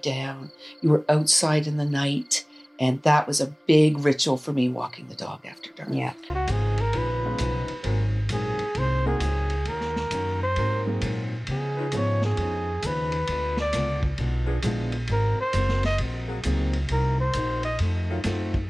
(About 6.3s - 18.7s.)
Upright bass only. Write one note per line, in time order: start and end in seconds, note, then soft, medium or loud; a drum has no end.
6.30 6.47 C#2 medium
6.47 6.92 G#1 medium
6.94 7.38 A#1 medium
7.39 7.67 B1 medium
7.69 muted upright bass stroke soft
7.84 8.28 G#1 medium
8.30 8.58 A#1 medium
8.59 muted upright bass stroke soft
8.75 9.19 C2 medium
9.20 9.64 C#2 medium
9.66 10.10 D#2 medium
10.10 10.55 F#2 medium
10.57 11.01 G#2 medium
11.02 11.46 A#2 medium
11.48 11.91 C#3 medium
11.92 12.36 G#2 medium
12.37 12.81 F2 medium
12.83 13.27 D#2 medium
13.29 13.72 D2 medium
13.74 14.17 C#2 medium
14.19 14.62 B1 medium
14.64 15.07 A#1 medium
15.10 15.37 G#1 medium
15.39 muted upright bass stroke soft
15.54 15.98 F#1 medium
15.99 16.43 A#1 medium
16.45 16.88 C#2 medium
16.90 17.33 C2 medium
17.35 17.78 A#1 medium
17.80 18.24 F2 medium
18.25 18.69 F#2 medium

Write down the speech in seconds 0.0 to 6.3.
down. You were outside in the night. And that was a big ritual for me walking the dog after dark Yeah.